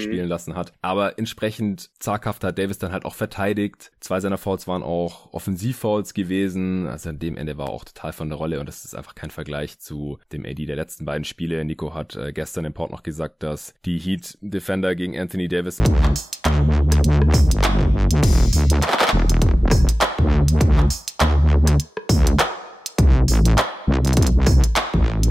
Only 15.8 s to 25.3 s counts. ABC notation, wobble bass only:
X:1
M:4/4
L:1/16
Q:"Swing 16ths" 1/4=101
K:Gmix
V:1 name="Wobble bass" clef=bass
D,,2 z2 D,,4 D,,3 G,,,4 D,, | E,,,2 D,,2 z2 E,,,3 E,,,2 z2 D,,3 | D,,2 z2 D,,4 z2 D,,2 z4 | C,,2 A,,,2 z2 C,,3 C,,2 z2 A,,,3 |]